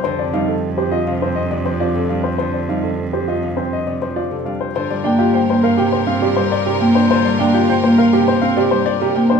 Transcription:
<<
  \new Staff \with { instrumentName = "Grand piano" } { \time 4/4 \key f \mixolydian \tempo 4 = 102 c''16 d''16 f''16 r8 c''16 ees''16 f''16 c''16 ees''16 d''16 c''16 d''16 a'16 f''16 c''16 | c''16 d''16 f''16 r8 c''16 ees''16 f''16 c''16 ees''16 d''16 c''16 d''16 a'16 f''16 c''16 | \key g \minor c''16 d''16 g''16 g'16 g''16 c''16 f''16 g''16 c''16 f''16 d''16 c''16 d''16 bes'16 g''16 c''16 | c''16 d''16 g''16 g'16 g''16 c''16 f''16 g''16 c''16 f''16 d''16 c''16 d''16 bes'16 g''16 c''16 | }
  \new Staff \with { instrumentName = "String section" } { \time 4/4 \key f \mixolydian r1 | r1 | \key g \minor <f' bes'>1~ | <f' bes'>2.~ <f' bes'>8. r16 | }
  \new Staff \with { instrumentName = "Grand piano" } { \time 4/4 \key f \mixolydian r8 ees'16 a'16 r16 g'16 f'16 r16 c'16 r8. f'16 r16 d'16 r16 | r8 ees'16 a'16 r16 g'16 f'16 r16 c'16 r8. f'16 r16 d'16 r16 | \key g \minor r8 d'16 f'16 c''16 r16 bes'16 g'16 r16 c'16 g'16 r8 g'16 r16 d'16 | r8 d'16 f'16 c''16 r16 bes'16 g'16 r16 c'16 g'16 r8 g'16 r16 d'16 | }
  \new Staff \with { instrumentName = "Harp" } { \clef bass \time 4/4 \key f \mixolydian <d f g>8 g4~ g16 c8. c16 f8 c16 g8 | d8 g4~ g16 c8. c16 f8 c16 g8 | \key g \minor d16 g16 bes8. bes8 c8. c16 g8 c16 bes8 | d16 g16 bes8. bes8 c8. c16 g8 c16 bes8 | }
  \new Staff \with { instrumentName = "Cello" } { \clef bass \time 4/4 \key f \mixolydian f,1~ | f,1 | \key g \minor g,1~ | g,1 | }
>>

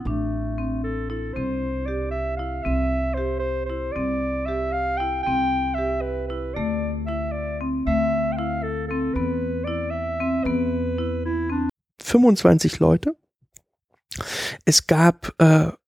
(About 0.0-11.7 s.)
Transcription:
<<
  \new Staff \with { instrumentName = "Clarinet" } { \time 5/8 \key c \major \tempo 4 = 115 a4. a'8 a'8 | c''4 d''8 e''8 f''8 | e''4 c''8 c''8 c''8 | d''4 e''8 f''8 g''8 |
g''4 e''8 b'8 b'8 | d''4 e''8 d''8 r8 | e''8.~ e''32 g''32 f''8 a'8 a'8 | b'4 d''8 e''4 |
b'4. e'8 d'8 | }
  \new Staff \with { instrumentName = "Marimba" } { \time 5/8 \key c \major d'4 c'4 e'8 | c'4 g'4 e'8 | c'4 g'4 e'8 | c'4 g'4 e'8 |
c'4 g'4 e'8 | a4 e'4 c'8 | a4 e'4 c'8 | b4 e'4 c'8 |
b4 e'4 c'8 | }
  \new Staff \with { instrumentName = "Upright bass" } { \clef bass \time 5/8 \key c \major a,,2~ a,,8 | c,2~ c,8 | c,2~ c,8 | c,2~ c,8 |
c,2~ c,8 | d,2~ d,8 | d,2~ d,8 | e,2~ e,8 |
e,2~ e,8 | }
>>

